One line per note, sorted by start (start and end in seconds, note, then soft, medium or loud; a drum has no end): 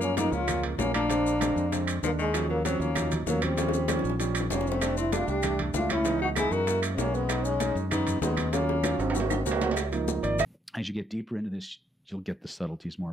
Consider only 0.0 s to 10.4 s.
0.00 0.29 F#2 medium
0.00 0.16 A#3 medium
0.00 0.16 C#4 medium
0.00 high bongo soft
0.00 high conga soft
0.00 maracas medium
0.17 0.39 F3 medium
0.17 0.39 G#3 medium
0.17 0.33 A#3 medium
0.17 0.39 A#3 medium
0.17 0.35 D#4 loud
0.17 high bongo medium
0.17 high conga loud
0.17 high timbale medium
0.17 maracas medium
0.32 0.75 C#2 medium
0.32 0.63 C#4 medium
0.32 0.64 F4 medium
0.32 high bongo soft
0.32 high conga soft
0.32 maracas soft
0.47 0.69 F3 medium
0.47 0.70 G#3 medium
0.47 0.70 A#3 medium
0.47 high bongo medium
0.47 high conga soft
0.47 low conga medium
0.47 high timbale medium
0.47 claves medium
0.47 maracas medium
0.63 high bongo soft
0.63 high conga soft
0.63 high timbale medium
0.78 1.51 A#1 medium
0.78 1.00 F3 medium
0.78 1.01 G#3 medium
0.78 0.93 A#3 medium
0.78 1.01 A#3 medium
0.78 0.93 C#4 medium
0.78 high bongo medium
0.78 low bongo medium
0.78 high conga medium
0.78 low timbale medium
0.78 maracas medium
0.94 1.83 A#3 medium
0.94 1.84 D4 loud
0.94 high conga medium
0.94 high timbale medium
0.94 claves medium
0.94 maracas soft
1.09 1.31 D3 medium
1.09 1.31 G#3 medium
1.09 1.32 C4 medium
1.09 high bongo medium
1.09 high timbale medium
1.09 maracas medium
1.26 high bongo soft
1.26 high conga soft
1.26 maracas medium
1.40 1.62 D3 medium
1.40 1.63 G#3 medium
1.40 1.63 C4 medium
1.40 high bongo medium
1.40 high conga medium
1.40 high timbale medium
1.40 claves medium
1.40 maracas medium
1.56 2.00 F2 medium
1.56 high bongo soft
1.56 maracas soft
1.72 1.94 D3 medium
1.72 1.94 G#3 medium
1.72 1.94 C4 medium
1.72 high bongo medium
1.72 high conga soft
1.72 high timbale medium
1.72 maracas medium
1.87 high bongo soft
1.87 high timbale medium
1.87 claves medium
1.87 maracas medium
2.03 2.75 D#2 medium
2.03 2.25 D3 medium
2.03 2.11 F3 medium
2.03 2.25 G#3 medium
2.03 2.11 A#3 medium
2.03 2.25 D4 medium
2.03 high bongo medium
2.03 low bongo medium
2.03 maracas medium
2.19 2.48 D#3 medium
2.19 2.48 G#3 medium
2.19 high conga soft
2.19 maracas soft
2.34 2.56 F3 medium
2.34 2.56 F#3 medium
2.34 2.56 C#4 medium
2.34 high bongo medium
2.34 high conga soft
2.34 high timbale medium
2.34 claves medium
2.34 maracas medium
2.50 2.64 F#3 medium
2.50 2.65 A#3 medium
2.50 high bongo soft
2.50 high conga soft
2.65 2.87 F3 medium
2.65 2.82 F#3 medium
2.65 2.87 F#3 medium
2.65 2.83 C4 medium
2.65 2.87 C#4 medium
2.65 high bongo medium
2.65 high conga medium
2.65 high timbale medium
2.65 maracas medium
2.80 3.23 D#2 loud
2.80 3.12 A#3 medium
2.80 3.12 C#4 medium
2.80 high bongo soft
2.80 high conga soft
2.80 maracas soft
2.95 3.18 F3 medium
2.95 3.18 F#3 medium
2.95 3.18 D#4 medium
2.95 high bongo medium
2.95 high conga soft
2.95 low conga medium
2.95 high timbale medium
2.95 claves medium
2.95 maracas medium
3.12 high bongo soft
3.12 high conga soft
3.12 low conga medium
3.12 high timbale medium
3.12 maracas medium
3.26 3.99 D#2 medium
3.26 3.48 F3 medium
3.26 3.49 F#3 medium
3.26 3.44 F#3 medium
3.26 3.45 A#3 medium
3.26 3.49 C#4 medium
3.26 high bongo medium
3.26 low bongo medium
3.26 high conga medium
3.26 maracas medium
3.42 4.08 G3 medium
3.42 4.09 C4 medium
3.42 high conga medium
3.42 high timbale medium
3.42 claves medium
3.42 maracas soft
3.57 3.79 F3 medium
3.57 3.79 G3 medium
3.57 3.79 C#4 medium
3.57 high bongo medium
3.57 high conga soft
3.57 high timbale medium
3.57 maracas medium
3.69 high bongo medium
3.74 maracas medium
3.88 4.10 F3 medium
3.88 4.10 G3 medium
3.88 4.11 C#4 medium
3.88 high bongo medium
3.88 high conga medium
3.88 high timbale medium
3.88 claves medium
3.88 maracas medium
3.99 low bongo medium
4.04 4.47 A#1 medium
4.04 maracas soft
4.10 low bongo medium
4.20 4.41 F3 medium
4.20 4.42 G3 medium
4.20 4.42 C#4 medium
4.20 low bongo medium
4.20 high conga soft
4.20 high timbale medium
4.20 maracas medium
4.35 high conga soft
4.35 high timbale medium
4.35 claves medium
4.35 maracas medium
4.40 low bongo medium
4.50 5.22 F1 medium
4.50 4.72 F3 medium
4.50 4.72 G3 medium
4.50 4.70 A#3 medium
4.50 4.73 C#4 medium
4.50 4.70 C#4 medium
4.50 low bongo medium
4.50 high conga soft
4.50 low timbale medium
4.50 maracas medium
4.61 low bongo medium
4.67 4.97 A3 medium
4.67 4.98 C4 medium
4.67 high conga soft
4.67 maracas soft
4.72 low bongo medium
4.81 5.03 G3 medium
4.81 5.03 A3 medium
4.81 5.04 D4 medium
4.81 high bongo medium
4.81 high conga soft
4.81 high timbale medium
4.81 claves medium
4.81 maracas medium
4.97 5.12 C4 medium
4.97 5.13 E4 medium
4.97 high bongo soft
4.97 high conga soft
4.97 maracas medium
5.12 5.34 G3 medium
5.12 5.34 A3 medium
5.12 5.29 D4 medium
5.12 5.35 D4 medium
5.12 5.31 F4 medium
5.12 high bongo medium
5.12 high conga medium
5.12 high timbale medium
5.12 maracas medium
5.28 5.71 C2 medium
5.28 5.59 D4 medium
5.28 5.60 G4 medium
5.28 high bongo soft
5.28 high conga soft
5.28 maracas soft
5.43 5.65 G3 medium
5.43 5.65 A3 medium
5.43 5.65 D4 medium
5.43 high bongo medium
5.43 high conga soft
5.43 low conga medium
5.43 high timbale medium
5.43 claves medium
5.43 maracas medium
5.59 high bongo soft
5.59 high conga soft
5.59 low conga medium
5.59 high timbale medium
5.74 6.46 C#2 loud
5.74 5.96 G3 medium
5.74 5.96 A3 medium
5.74 5.90 D4 medium
5.74 5.96 E4 medium
5.74 5.90 F4 medium
5.74 high bongo medium
5.74 low bongo medium
5.74 high conga medium
5.74 maracas medium
5.90 6.19 C#4 medium
5.90 6.20 E4 loud
5.90 high conga medium
5.90 high timbale medium
5.90 claves medium
5.90 maracas soft
6.05 6.27 E3 medium
6.05 6.27 B3 medium
6.05 6.28 D#4 medium
6.05 high bongo medium
6.05 high conga soft
6.05 high timbale medium
6.05 maracas medium
6.20 6.29 D#4 medium
6.20 6.29 F#4 loud
6.20 high bongo soft
6.20 high conga soft
6.35 6.58 E3 medium
6.35 6.58 B3 medium
6.35 6.58 D#4 medium
6.35 6.54 E4 medium
6.35 6.54 G#4 loud
6.35 high bongo medium
6.35 high conga medium
6.35 high timbale medium
6.35 claves medium
6.35 maracas medium
6.51 6.95 F#2 medium
6.51 6.83 F#4 medium
6.51 6.83 A#4 medium
6.51 high bongo soft
6.51 maracas soft
6.67 6.89 G#3 medium
6.67 6.89 A#3 medium
6.67 6.89 E4 medium
6.67 high bongo medium
6.67 high timbale medium
6.67 maracas medium
6.82 high bongo soft
6.82 high conga soft
6.82 high timbale loud
6.82 claves medium
6.82 maracas medium
6.94 7.70 B1 loud
6.94 7.00 G#3 medium
6.94 7.20 G#3 medium
6.94 7.20 A#3 medium
6.94 7.00 C4 medium
6.98 7.17 A#3 medium
6.98 7.20 C#4 medium
6.98 7.16 C#4 loud
6.98 high bongo medium
6.98 low bongo medium
6.98 low timbale medium
6.98 maracas medium
7.14 7.45 G#3 medium
7.14 7.46 B3 medium
7.14 high conga soft
7.14 maracas soft
7.28 7.51 G#3 medium
7.28 7.51 C#4 medium
7.28 7.51 D#4 medium
7.28 high bongo medium
7.28 high conga soft
7.28 high timbale medium
7.28 claves medium
7.28 maracas medium
7.45 7.76 G#3 medium
7.45 7.76 C#4 loud
7.45 high bongo soft
7.45 high conga soft
7.45 maracas medium
7.60 7.82 G#3 medium
7.60 7.82 C#4 medium
7.60 7.82 D#4 medium
7.60 high bongo medium
7.60 high conga medium
7.60 high timbale medium
7.60 maracas medium
7.75 8.19 F#2 medium
7.75 high bongo soft
7.75 high conga soft
7.75 maracas soft
7.90 8.13 G#3 medium
7.90 8.20 B3 medium
7.90 8.13 C#4 medium
7.90 8.20 D#4 medium
7.90 8.14 D#4 medium
7.90 high bongo medium
7.90 high conga soft
7.90 low conga medium
7.90 high timbale medium
7.90 claves medium
7.90 maracas medium
8.07 high bongo soft
8.07 high conga soft
8.07 low conga medium
8.07 high timbale medium
8.07 maracas medium
8.21 8.94 D#2 medium
8.21 8.54 G#3 medium
8.21 8.44 G#3 medium
8.21 8.54 B3 medium
8.21 8.44 C#4 medium
8.21 8.44 D#4 medium
8.21 high bongo medium
8.21 low bongo medium
8.21 high conga medium
8.21 low timbale medium
8.21 maracas medium
8.37 high conga medium
8.37 high timbale medium
8.37 claves medium
8.37 maracas soft
8.53 8.75 F#3 medium
8.53 9.00 A#3 medium
8.53 9.02 C#4 medium
8.53 8.75 C#4 medium
8.53 8.75 F4 medium
8.53 high bongo medium
8.53 high conga soft
8.53 high timbale medium
8.53 maracas medium
8.69 high bongo medium
8.69 high conga soft
8.83 9.06 F#3 medium
8.83 9.06 C#4 medium
8.83 9.06 F4 medium
8.83 low bongo medium
8.83 high conga medium
8.83 high timbale medium
8.83 claves medium
8.83 maracas medium
8.98 9.42 G#1 medium
8.98 9.61 G#3 medium
8.98 9.62 C4 medium
8.98 high timbale medium
8.98 maracas soft
9.10 high timbale medium
9.15 9.37 A#3 medium
9.15 9.37 C4 medium
9.15 9.37 F#4 medium
9.15 low bongo medium
9.15 high conga soft
9.15 maracas medium
9.20 low timbale medium
9.30 low bongo loud
9.30 high conga soft
9.30 high timbale medium
9.30 claves medium
9.30 maracas medium
9.46 10.18 C#2 medium
9.46 9.68 A#3 medium
9.46 9.68 C4 medium
9.46 9.68 F#4 medium
9.46 low bongo loud
9.46 maracas medium
9.51 low timbale loud
9.61 low bongo medium
9.61 low timbale loud
9.61 maracas soft
9.71 low timbale medium
9.77 high bongo medium
9.77 high timbale medium
9.77 claves medium
9.77 maracas medium
9.92 10.45 F3 medium
9.92 10.45 A#3 soft
9.92 10.45 D#4 medium
9.92 high bongo soft
9.92 high conga soft
9.92 high timbale medium
9.92 maracas soft
10.08 high bongo medium
10.08 high conga medium
10.08 low timbale medium
10.08 maracas medium
10.23 10.45 G#1 loud
10.23 10.38 D5 medium
10.23 high bongo soft
10.23 high timbale medium
10.23 maracas soft
10.39 10.45 D#5 medium
10.39 high bongo medium
10.39 high conga soft
10.39 low conga medium
10.39 high timbale medium
10.39 claves medium
10.39 maracas medium